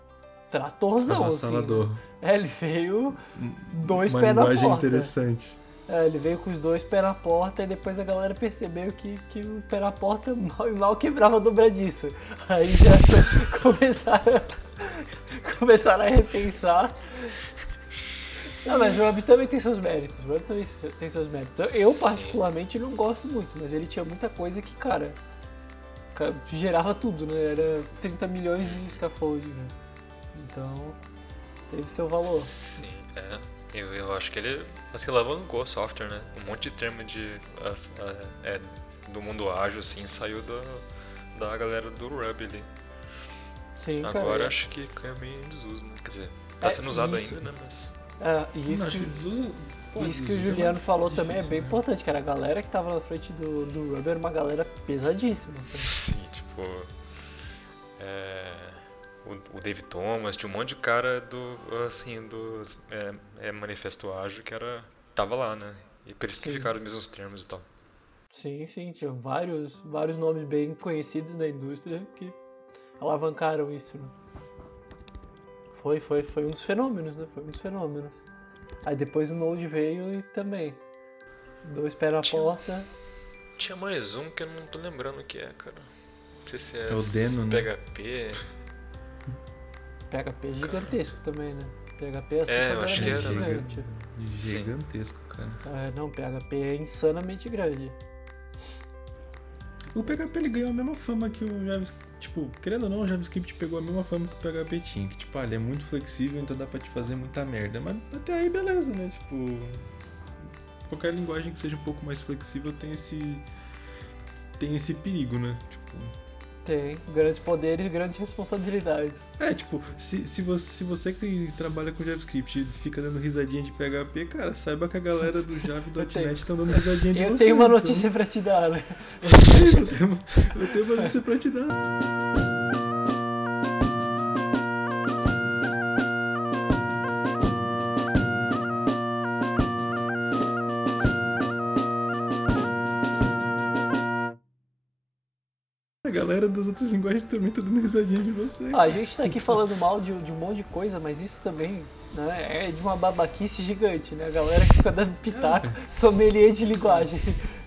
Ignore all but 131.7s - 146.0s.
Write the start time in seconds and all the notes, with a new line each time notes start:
Already playing: A#2 A#3 A#4
131.82 snare
132.00 snare
132.19 snare
132.36 F5, concert bass drum, snare
132.70 G5, snare
132.74 D5
132.92 D#5
133.08 D5, snare
133.46 A#4
133.63 C5, snare
133.81 D5, concert bass drum, snare
133.99 snare
134.17 D#5, snare
134.35 C5, snare
134.47 C5
134.53 A#4, snare
134.87 D5, snare
134.91 C5
135.05 F5, snare
135.09 D5 D#5
135.18 D5
135.25 F5, concert bass drum, snare
135.62 G5, snare
135.66 F5
135.72 G5
135.82 F5
135.96 F5 G5, snare
136.36 D5 D#5
136.45 D5
136.52 C5, snare
136.63 C5
136.70 A#4, concert bass drum, snare
136.88 snare
137.04 C5, snare
137.08 A#4
137.25 C5, snare
137.35 D#5
137.43 D5, concert bass drum, snare
137.79 snare
137.97 snare
138.08 G5
138.15 F5, concert bass drum, snare
138.51 D5 D#5, snare
138.61 D5 F5
138.70 D#5
138.79 D#5
138.87 D5, snare
139.25 A#4
139.41 C5, snare
139.57 D5 F5, concert bass drum, snare
139.78 snare
139.92 D5 F5, snare
140.09 G5
140.15 F5
140.32 D#5, snare
140.57 D#5 F5
140.68 D5, snare
140.86 snare
141.00 G5
141.04 F5, concert bass drum, snare
141.37 D5 G5, snare
141.51 F5
141.59 D#5
141.76 snare
142.09 F5, snare
142.14 D5
142.19 D#5
142.28 D5, snare
142.46 A#4 F5, concert bass drum, snare
142.56 G#4
142.64 A#4
142.85 snare
143.03 snare
143.21 concert bass drum, snare
143.39 snare
143.57 snare
143.75 snare
143.90 A#4 C5, snare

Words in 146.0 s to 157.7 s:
A galera das outras linguagens também tá dando risadinha de você. Ah, a gente tá aqui falando mal de, de um monte de coisa, mas isso também né, é de uma babaquice gigante, né? A galera que fica dando pitaco, sommelier de linguagem.